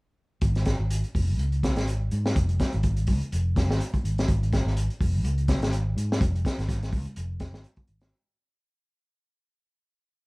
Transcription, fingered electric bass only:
0, 0, Header, 1, 3, 480
1, 0, Start_track
1, 0, Tempo, 480769
1, 427, Time_signature, 4, 2, 24, 8
1, 10251, End_track
2, 0, Start_track
2, 0, Title_t, "Fingered electric bass"
2, 0, Program_c, 0, 33
2, 419, Note_on_c, 0, 32, 86
2, 765, Note_off_c, 0, 32, 0
2, 787, Note_on_c, 0, 32, 68
2, 1014, Note_off_c, 0, 32, 0
2, 1149, Note_on_c, 0, 29, 79
2, 1378, Note_off_c, 0, 29, 0
2, 1378, Note_on_c, 0, 37, 68
2, 1757, Note_off_c, 0, 37, 0
2, 1757, Note_on_c, 0, 32, 77
2, 2078, Note_off_c, 0, 32, 0
2, 2117, Note_on_c, 0, 44, 67
2, 2335, Note_off_c, 0, 44, 0
2, 2360, Note_on_c, 0, 29, 89
2, 2577, Note_off_c, 0, 29, 0
2, 2737, Note_on_c, 0, 32, 80
2, 3074, Note_on_c, 0, 37, 86
2, 3089, Note_off_c, 0, 32, 0
2, 3197, Note_off_c, 0, 37, 0
2, 3322, Note_on_c, 0, 29, 98
2, 3682, Note_off_c, 0, 29, 0
2, 3682, Note_on_c, 0, 32, 75
2, 3782, Note_off_c, 0, 32, 0
2, 4034, Note_on_c, 0, 32, 64
2, 4254, Note_off_c, 0, 32, 0
2, 4279, Note_on_c, 0, 32, 97
2, 4618, Note_off_c, 0, 32, 0
2, 4641, Note_on_c, 0, 32, 80
2, 4863, Note_off_c, 0, 32, 0
2, 4998, Note_on_c, 0, 29, 83
2, 5232, Note_off_c, 0, 29, 0
2, 5232, Note_on_c, 0, 37, 79
2, 5606, Note_off_c, 0, 37, 0
2, 5606, Note_on_c, 0, 32, 70
2, 5921, Note_off_c, 0, 32, 0
2, 5957, Note_on_c, 0, 44, 67
2, 6173, Note_off_c, 0, 44, 0
2, 6198, Note_on_c, 0, 29, 91
2, 6413, Note_off_c, 0, 29, 0
2, 6566, Note_on_c, 0, 32, 73
2, 6916, Note_on_c, 0, 37, 96
2, 6931, Note_off_c, 0, 32, 0
2, 7035, Note_off_c, 0, 37, 0
2, 7159, Note_on_c, 0, 29, 100
2, 7529, Note_off_c, 0, 29, 0
2, 7529, Note_on_c, 0, 32, 78
2, 7622, Note_off_c, 0, 32, 0
2, 7873, Note_on_c, 0, 32, 74
2, 8089, Note_off_c, 0, 32, 0
2, 10251, End_track
3, 0, Start_track
3, 0, Title_t, "Muted fingered electric bass strokes"
3, 3931, Note_on_c, 9, 29, 33
3, 4031, Note_off_c, 9, 29, 0
3, 7759, Note_on_c, 9, 29, 37
3, 7859, Note_off_c, 9, 29, 0
3, 10251, End_track
0, 0, End_of_file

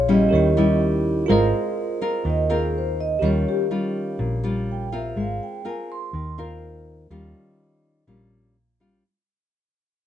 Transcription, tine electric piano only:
0, 0, Header, 1, 2, 480
1, 0, Start_track
1, 0, Key_signature, -4, "major"
1, 0, Tempo, 484653
1, 1271, Time_signature, 4, 2, 24, 8
1, 9963, End_track
2, 0, Start_track
2, 0, Title_t, "Tine electric piano"
2, 0, Program_c, 0, 4
2, 0, Control_c, 0, 64, 127
2, 0, Note_on_c, 0, 68, 49
2, 0, Note_on_c, 0, 73, 46
2, 0, Note_on_c, 0, 77, 58
2, 0, Note_on_c, 0, 84, 50
2, 282, Note_off_c, 0, 68, 0
2, 287, Note_on_c, 0, 67, 50
2, 293, Note_off_c, 0, 84, 0
2, 304, Note_off_c, 0, 73, 0
2, 305, Note_on_c, 0, 70, 45
2, 313, Note_off_c, 0, 77, 0
2, 326, Control_c, 0, 64, 0
2, 326, Note_on_c, 0, 73, 45
2, 348, Note_on_c, 0, 64, 59
2, 485, Control_c, 0, 64, 127
2, 1239, Note_off_c, 0, 67, 0
2, 1248, Note_off_c, 0, 70, 0
2, 1249, Note_on_c, 0, 65, 55
2, 1259, Note_off_c, 0, 73, 0
2, 1269, Note_on_c, 0, 70, 52
2, 1270, Note_off_c, 0, 64, 0
2, 1282, Control_c, 0, 64, 0
2, 1289, Note_on_c, 0, 72, 53
2, 1306, Note_on_c, 0, 75, 70
2, 1470, Control_c, 0, 64, 127
2, 3140, Note_off_c, 0, 65, 0
2, 3150, Note_off_c, 0, 70, 0
2, 3160, Note_off_c, 0, 72, 0
2, 3162, Note_on_c, 0, 67, 47
2, 3169, Note_off_c, 0, 75, 0
2, 3180, Note_on_c, 0, 70, 43
2, 3198, Note_on_c, 0, 73, 48
2, 3201, Control_c, 0, 64, 0
2, 3221, Note_on_c, 0, 77, 53
2, 3370, Control_c, 0, 64, 127
2, 5057, Note_off_c, 0, 67, 0
2, 5066, Note_off_c, 0, 70, 0
2, 5075, Note_off_c, 0, 73, 0
2, 5087, Note_off_c, 0, 77, 0
2, 5121, Control_c, 0, 64, 0
2, 9963, End_track
0, 0, End_of_file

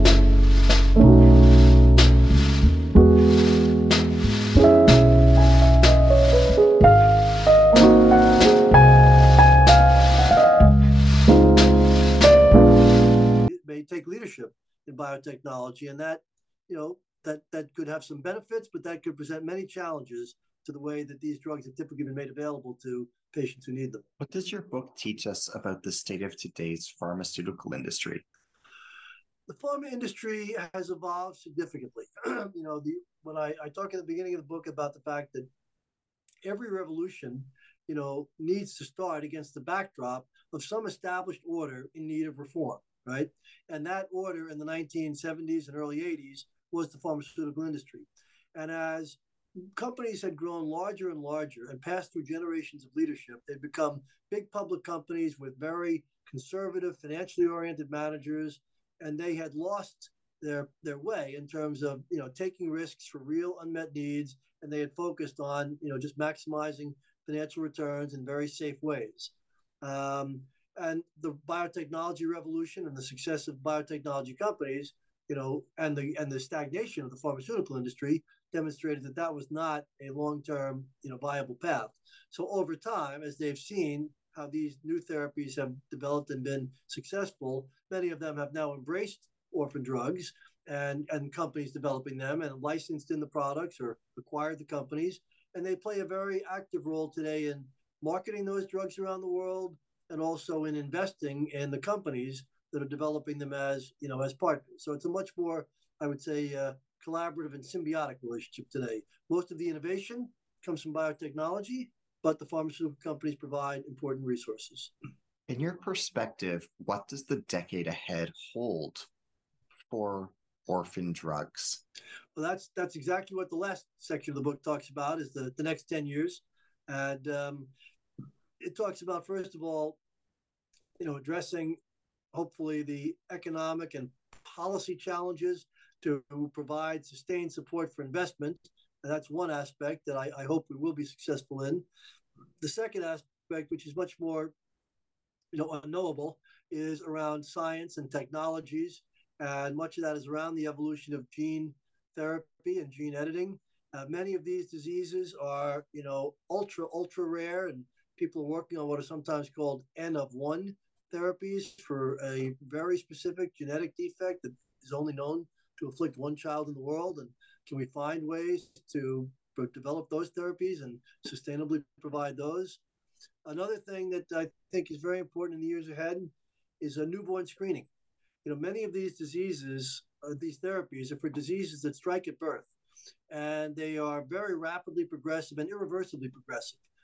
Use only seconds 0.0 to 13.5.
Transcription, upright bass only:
0, 0, Header, 1, 3, 480
1, 0, Start_track
1, 0, Tempo, 964630
1, 1468, Time_signature, 4, 2, 24, 8
1, 3864, Tempo, 953895
1, 6740, End_track
2, 0, Start_track
2, 0, Title_t, "Upright bass"
2, 0, Program_c, 0, 32
2, 0, Note_on_c, 0, 30, 70
2, 483, Note_off_c, 0, 30, 0
2, 503, Note_on_c, 0, 35, 64
2, 1127, Note_off_c, 0, 35, 0
2, 1145, Note_on_c, 0, 37, 45
2, 1296, Note_off_c, 0, 37, 0
2, 1307, Note_on_c, 0, 39, 52
2, 1457, Note_off_c, 0, 39, 0
2, 1472, Note_on_c, 0, 40, 65
2, 2090, Note_off_c, 0, 40, 0
2, 2107, Note_on_c, 0, 44, 43
2, 2256, Note_off_c, 0, 44, 0
2, 2263, Note_on_c, 0, 41, 51
2, 2413, Note_off_c, 0, 41, 0
2, 2426, Note_on_c, 0, 35, 63
2, 3211, Note_off_c, 0, 35, 0
2, 3387, Note_on_c, 0, 32, 70
2, 4171, Note_off_c, 0, 32, 0
2, 4341, Note_on_c, 0, 36, 63
2, 5127, Note_off_c, 0, 36, 0
2, 5291, Note_on_c, 0, 37, 70
2, 6235, Note_off_c, 0, 37, 0
2, 6253, Note_on_c, 0, 34, 66
2, 6740, Note_off_c, 0, 34, 0
2, 6740, End_track
3, 0, Start_track
3, 0, Title_t, "Muted upright bass strokes"
3, 3230, Note_on_c, 9, 29, 31
3, 3280, Note_off_c, 9, 29, 0
3, 4188, Note_on_c, 9, 29, 31
3, 4239, Note_off_c, 9, 29, 0
3, 5143, Note_on_c, 9, 29, 31
3, 5194, Note_off_c, 9, 29, 0
3, 6740, End_track
0, 0, End_of_file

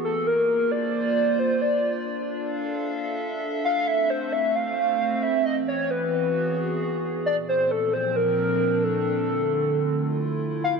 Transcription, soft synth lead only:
0, 0, Header, 1, 2, 480
1, 0, Start_track
1, 0, Tempo, 500000
1, 10367, End_track
2, 0, Start_track
2, 0, Title_t, "Soft synth lead"
2, 0, Program_c, 0, 80
2, 43, Note_on_c, 0, 69, 95
2, 255, Note_on_c, 0, 70, 104
2, 270, Note_off_c, 0, 69, 0
2, 685, Note_on_c, 0, 74, 120
2, 700, Note_off_c, 0, 70, 0
2, 1335, Note_on_c, 0, 72, 102
2, 1350, Note_off_c, 0, 74, 0
2, 1551, Note_on_c, 0, 74, 99
2, 1565, Note_off_c, 0, 72, 0
2, 1984, Note_off_c, 0, 74, 0
2, 3502, Note_on_c, 0, 77, 113
2, 3719, Note_on_c, 0, 76, 112
2, 3733, Note_off_c, 0, 77, 0
2, 3936, Note_on_c, 0, 72, 100
2, 3950, Note_off_c, 0, 76, 0
2, 4151, Note_on_c, 0, 76, 104
2, 4165, Note_off_c, 0, 72, 0
2, 4371, Note_on_c, 0, 77, 113
2, 4385, Note_off_c, 0, 76, 0
2, 5018, Note_on_c, 0, 76, 105
2, 5032, Note_off_c, 0, 77, 0
2, 5231, Note_off_c, 0, 76, 0
2, 5237, Note_on_c, 0, 75, 100
2, 5333, Note_off_c, 0, 75, 0
2, 5453, Note_on_c, 0, 73, 94
2, 5669, Note_on_c, 0, 71, 87
2, 5683, Note_off_c, 0, 73, 0
2, 6534, Note_off_c, 0, 71, 0
2, 6970, Note_on_c, 0, 74, 118
2, 7066, Note_off_c, 0, 74, 0
2, 7188, Note_on_c, 0, 72, 107
2, 7403, Note_on_c, 0, 69, 100
2, 7417, Note_off_c, 0, 72, 0
2, 7616, Note_on_c, 0, 72, 102
2, 7630, Note_off_c, 0, 69, 0
2, 7834, Note_on_c, 0, 70, 102
2, 7848, Note_off_c, 0, 72, 0
2, 8482, Note_on_c, 0, 69, 100
2, 8496, Note_off_c, 0, 70, 0
2, 10209, Note_off_c, 0, 69, 0
2, 10215, Note_on_c, 0, 77, 105
2, 10312, Note_off_c, 0, 77, 0
2, 10367, End_track
0, 0, End_of_file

